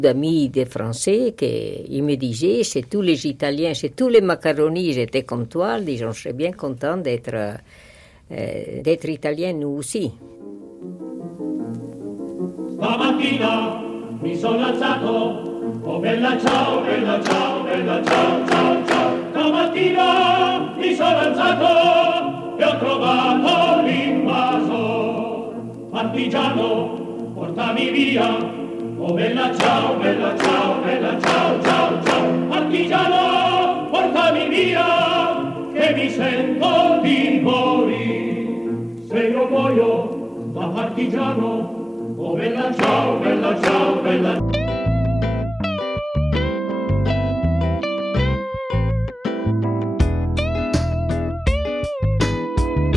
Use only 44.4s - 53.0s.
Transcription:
44.40 44.73 A1 medium
44.40 45.46 G3 medium
44.40 45.46 B3 medium
44.40 45.46 C4 medium
44.40 45.46 E4 medium
44.49 muted clean electric guitar stroke soft
44.54 45.64 E5 loud
44.68 44.85 C4 soft
44.68 44.86 G4 soft
44.68 44.86 B4 soft
44.86 45.60 A1 medium
44.86 muted clean electric guitar stroke soft
45.05 muted clean electric guitar stroke soft
45.22 45.42 A3 medium
45.22 45.42 C4 medium
45.22 45.42 G4 medium
45.22 45.41 B4 medium
45.42 muted clean electric guitar stroke soft
45.60 45.76 G2 loud
45.64 46.32 D5 medium
45.78 45.96 C4 soft
45.78 45.96 G4 soft
45.78 45.96 B4 soft
45.96 muted clean electric guitar stroke soft
45.96 muted fingered electric bass stroke soft
46.15 46.46 D2 medium
46.15 muted clean electric guitar stroke soft
46.33 46.67 G3 medium
46.33 46.56 A3 medium
46.33 46.67 A3 medium
46.33 46.56 C4 medium
46.33 46.67 C4 medium
46.33 46.67 E4 medium
46.33 46.57 G4 medium
46.33 46.57 B4 medium
46.33 47.04 C5 medium
46.68 47.02 G3 medium
46.68 47.02 A3 medium
46.68 47.03 C4 medium
46.68 47.03 E4 medium
46.68 muted clean electric guitar stroke soft
46.89 47.34 G1 medium
46.89 muted clean electric guitar stroke soft
47.05 48.39 G3 medium
47.05 47.29 A3 medium
47.05 48.39 B3 medium
47.05 48.40 C4 medium
47.05 47.30 C4 medium
47.05 48.40 E4 medium
47.05 47.30 G4 medium
47.05 47.30 B4 medium
47.10 47.78 E5 medium
47.43 47.73 E2 medium
47.43 muted clean electric guitar stroke soft
47.61 47.79 C4 soft
47.61 47.79 G4 soft
47.61 47.80 B4 medium
47.79 48.16 D5 medium
47.79 muted clean electric guitar stroke soft
47.98 muted clean electric guitar stroke soft
48.15 48.32 C2 medium
48.15 48.35 A3 medium
48.15 48.35 C4 medium
48.15 48.34 G4 medium
48.15 48.34 B4 medium
48.19 49.11 C5 medium
48.35 muted clean electric guitar stroke soft
48.54 muted fingered electric bass stroke soft
48.70 49.03 A1 medium
48.70 48.89 C4 soft
48.70 48.89 G4 soft
48.70 48.89 B4 soft
48.89 muted clean electric guitar stroke soft
49.08 49.61 B4 medium
49.08 muted clean electric guitar stroke soft
49.25 49.60 G3 medium
49.25 49.49 A3 medium
49.25 49.60 A3 medium
49.25 49.49 C4 medium
49.25 49.60 C4 medium
49.25 49.60 E4 medium
49.25 49.50 G4 medium
49.25 49.50 B4 medium
49.46 49.90 A2 medium
49.62 49.96 G3 medium
49.62 49.97 B3 medium
49.62 49.97 C4 medium
49.62 49.97 E4 medium
49.62 muted clean electric guitar stroke soft
49.82 muted clean electric guitar stroke soft
50.00 50.60 E1 medium
50.00 50.23 E3 medium
50.00 51.33 G#3 medium
50.00 51.33 B3 medium
50.00 50.23 B3 medium
50.00 51.34 D4 medium
50.00 50.23 D4 medium
50.00 51.34 E4 medium
50.00 50.24 G#4 medium
50.00 kick loud
50.00 closed hi-hat medium
50.36 51.47 E5 loud
50.36 muted clean electric guitar stroke soft
50.36 closed hi-hat medium
50.55 50.73 B3 soft
50.55 50.74 D4 soft
50.55 50.73 G#4 medium
50.73 51.47 E1 medium
50.73 muted clean electric guitar stroke soft
50.73 snare loud
50.73 closed hi-hat medium
50.73 tambourine loud
50.92 muted clean electric guitar stroke soft
51.09 51.29 E3 medium
51.09 51.30 B3 medium
51.09 51.29 D4 medium
51.09 51.28 G#4 medium
51.09 closed hi-hat medium
51.29 muted clean electric guitar stroke soft
51.47 51.63 D2 loud
51.47 51.98 D5 medium
51.47 kick medium
51.47 closed hi-hat medium
51.65 51.83 B3 soft
51.65 51.84 D4 soft
51.65 51.83 G#4 soft
51.83 muted fingered electric bass stroke soft
51.83 muted clean electric guitar stroke soft
51.83 closed hi-hat medium
51.98 52.33 G#1 medium
51.98 52.17 C5 medium
52.03 muted clean electric guitar stroke soft
52.19 52.43 E3 medium
52.19 52.53 G#3 medium
52.19 52.54 B3 medium
52.19 52.44 B3 medium
52.19 52.54 D4 soft
52.19 52.44 D4 medium
52.19 52.54 E4 medium
52.19 52.44 G#4 medium
52.19 52.90 B4 medium
52.19 snare medium
52.19 closed hi-hat medium
52.19 tambourine loud
52.56 52.90 G#3 medium
52.56 52.90 B3 medium
52.56 52.90 D4 medium
52.56 52.91 E4 medium
52.56 muted clean electric guitar stroke soft
52.56 kick medium
52.56 closed hi-hat medium
52.76 52.96 D2 medium
52.76 muted clean electric guitar stroke soft
52.92 52.96 E3 medium
52.92 52.96 G#3 medium
52.92 52.96 B3 medium
52.92 52.96 D4 medium

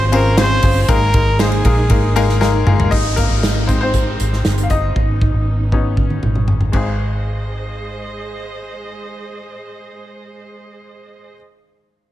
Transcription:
0.00 0.60 G#1 loud
0.00 0.89 G#2 medium
0.00 0.88 F3 medium
0.00 0.88 G#3 medium
0.00 0.12 C4 loud
0.00 0.88 C4 medium
0.00 0.12 C#4 loud
0.00 0.88 C#4 medium
0.00 0.12 F4 loud
0.00 0.12 G#4 medium
0.00 0.12 C5 loud
0.00 0.90 D#5 medium
0.06 0.16 C5 medium
0.12 0.33 C4 loud
0.12 0.33 C#4 medium
0.12 0.33 F4 medium
0.12 0.33 G#4 loud
0.12 0.39 A#4 medium
0.12 0.33 C5 loud
0.12 ride medium
0.37 0.58 C4 loud
0.37 0.58 C#4 medium
0.37 0.58 F4 medium
0.37 0.58 G#4 medium
0.37 0.58 C5 loud
0.37 0.82 C5 loud
0.37 snare loud
0.37 ride medium
0.63 0.87 G1 loud
0.63 0.84 C4 medium
0.63 0.84 C#4 medium
0.63 0.84 F4 medium
0.63 0.84 G#4 medium
0.63 0.84 C5 medium
0.63 kick medium
0.63 open hi-hat medium
0.63 ride medium
0.82 0.92 C5 medium
0.88 1.61 G#1 loud
0.88 1.61 G#2 medium
0.88 1.61 D#3 medium
0.88 1.09 G#3 loud
0.88 2.90 G#3 medium
0.88 1.09 A#3 loud
0.88 2.91 A#3 medium
0.88 1.09 D#4 loud
0.88 2.91 D#4 medium
0.88 1.09 G#4 loud
0.88 1.09 A#4 loud
0.88 1.41 A#4 loud
0.88 kick loud
0.88 hi-hat pedal medium
0.88 ride medium
1.13 1.35 G#3 medium
1.13 1.34 A#3 medium
1.13 1.35 D#4 medium
1.13 1.35 G#4 medium
1.13 1.35 A#4 medium
1.13 kick loud
1.13 ride medium
1.39 1.60 G#3 medium
1.39 1.60 A#3 medium
1.39 1.60 D#4 medium
1.39 1.60 G#4 medium
1.39 2.38 G#4 medium
1.39 1.60 C5 medium
1.39 snare loud
1.39 ride medium
1.52 ride soft
1.65 1.89 A#1 loud
1.65 1.86 G#3 medium
1.65 1.86 A#3 medium
1.65 1.86 D#4 medium
1.65 1.86 G#4 medium
1.65 1.86 A#4 medium
1.65 kick medium
1.65 ride medium
1.90 2.63 G#1 loud
1.90 2.11 G#3 medium
1.90 2.11 A#3 medium
1.90 2.11 D#4 medium
1.90 2.11 G#4 medium
1.90 2.11 A#4 medium
1.90 kick loud
1.90 ride medium
2.16 2.37 G#3 loud
2.16 2.36 A#3 loud
2.16 2.37 D#4 loud
2.16 2.36 G#4 loud
2.16 2.37 A#4 loud
2.16 ride medium
2.29 snare soft
2.41 2.62 G#3 loud
2.41 2.62 A#3 loud
2.41 2.62 D#4 loud
2.41 2.62 G#4 loud
2.41 2.62 A#4 loud
2.41 snare medium
2.67 2.90 G1 loud
2.67 2.87 G#3 medium
2.67 2.87 A#3 medium
2.67 2.87 D#4 medium
2.67 2.88 G#4 medium
2.67 2.87 A#4 medium
2.67 mid tom medium
2.80 floor tom loud
2.91 3.28 G#1 medium
2.91 4.94 G#3 medium
2.91 4.94 C4 medium
2.91 6.70 D#4 medium
2.91 3.17 D#4 medium
2.91 3.18 D#5 loud
2.91 kick medium
2.91 crash medium
2.91 downlifter medium
3.16 3.66 A#3 medium
3.16 3.70 A#4 medium
3.16 kick medium
3.16 closed hi-hat medium
3.30 4.16 G#1 medium
3.43 snare loud
3.43 closed hi-hat medium
3.67 4.02 G#3 medium
3.67 3.81 C4 medium
3.67 4.03 D#4 medium
3.67 3.79 C5 medium
3.67 kick medium
3.67 closed hi-hat medium
3.81 4.60 C4 medium
3.81 4.59 C5 medium
3.94 kick medium
3.94 closed hi-hat medium
4.20 4.44 G#1 medium
4.20 closed hi-hat medium
4.33 snare soft
4.45 4.69 G1 medium
4.45 snare medium
4.45 closed hi-hat medium
4.58 closed hi-hat soft
4.63 4.70 F5 soft
4.70 4.94 G1 medium
4.70 5.72 D#4 medium
4.70 6.45 D#5 medium
4.70 kick medium
4.70 closed hi-hat medium
4.95 5.31 G#1 medium
4.95 6.72 B3 medium
4.95 6.72 C#4 medium
4.95 kick medium
5.21 kick medium
5.34 6.19 G#1 medium
5.72 6.06 B3 soft
5.72 6.07 C#4 soft
5.72 6.07 D#4 medium
5.72 kick medium
5.97 kick medium
5.97 high tom soft
6.10 high tom soft
6.23 6.71 G#1 medium
6.23 mid tom medium
6.35 mid tom soft
6.48 mid tom medium
6.61 mid tom medium
6.72 11.34 G#1 medium
6.72 11.33 G#3 medium
6.72 11.34 C4 medium
6.72 11.35 D#4 medium
6.72 11.33 G#4 medium
6.72 11.36 G#4 medium
6.72 11.33 C5 medium
6.72 11.33 D#5 medium
6.72 kick medium
6.72 crash medium

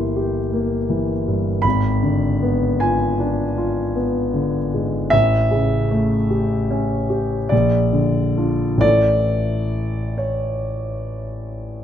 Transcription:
0.00 1.60 G1 medium
0.00 0.90 E3 soft
0.00 0.53 A#3 soft
0.00 0.39 E4 soft
0.00 0.16 G4 soft
0.00 1.63 C6 loud
0.16 0.76 G4 soft
0.53 1.12 A#3 soft
0.90 1.49 E3 soft
1.28 1.65 G2 soft
1.62 5.08 G#1 medium
1.62 2.79 B5 medium
2.03 2.65 D3 soft
2.42 3.04 B3 soft
2.80 3.42 F4 soft
2.80 3.96 G#5 medium
3.20 3.81 D4 soft
3.58 4.20 F4 soft
3.96 4.58 B3 soft
4.34 4.96 D3 soft
4.74 5.13 G#2 soft
5.10 7.48 A1 medium
5.10 7.51 E5 loud
5.51 6.14 C#3 medium
5.91 6.54 A3 medium
6.30 6.94 G4 soft
6.71 7.36 C#4 medium
7.10 7.51 G4 soft
7.49 8.78 A#1 medium
7.49 8.79 D5 medium
7.93 8.64 D3 soft
8.37 8.78 D4 soft
8.37 8.79 F4 soft
8.77 11.84 A1 medium
8.77 11.84 E3 soft
8.77 11.84 A3 soft
8.77 10.18 D5 loud
8.82 11.84 A4 soft
10.18 11.84 C#5 medium

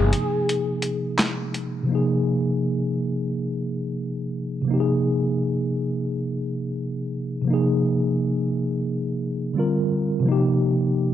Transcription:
0.00 0.11 G1 medium
0.00 1.81 C3 medium
0.00 1.82 F3 medium
0.00 1.84 A#3 medium
0.00 1.85 D#4 medium
0.00 1.53 G#4 loud
0.00 1.87 G#4 medium
0.13 closed hi-hat medium
0.49 closed hi-hat medium
0.82 closed hi-hat medium
1.19 snare loud
1.19 clap medium
1.19 closed hi-hat medium
1.54 closed hi-hat medium
1.83 4.60 C3 medium
1.83 4.62 F3 medium
1.89 4.63 A#3 medium
1.89 4.65 D#4 medium
1.95 4.66 G#4 medium
4.62 7.39 C3 medium
4.62 7.41 F3 medium
4.68 7.42 A#3 medium
4.68 7.44 D#4 medium
4.74 4.78 G4 medium
4.80 7.48 G#4 medium
7.42 9.49 C3 medium
7.42 9.50 F3 medium
7.47 9.52 A#3 medium
7.47 9.53 D#4 medium
7.54 9.55 G#4 medium
9.54 10.24 D3 medium
9.54 10.25 G3 medium
9.54 10.26 C4 medium
9.58 10.26 F4 medium
9.58 10.27 A#4 medium
10.20 11.13 C3 medium
10.20 11.13 F3 medium
10.26 11.13 A#3 medium
10.26 11.13 D#4 medium
10.32 11.13 G4 medium

